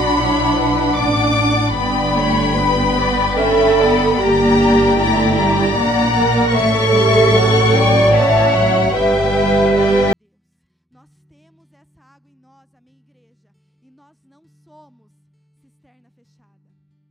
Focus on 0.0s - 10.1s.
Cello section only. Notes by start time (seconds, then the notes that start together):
Already playing: F#4
0.15 E4
0.97 D4
1.76 D4
2.97 B4
3.38 A4
4.19 G4
4.99 E4
5.77 D4
6.15 A#4
6.53 A4
7.74 D5
8.14 C#5
8.94 B4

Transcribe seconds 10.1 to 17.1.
Deus. Nós temos essa água em nós, amém, igreja? E nós não somos cisterna fechada.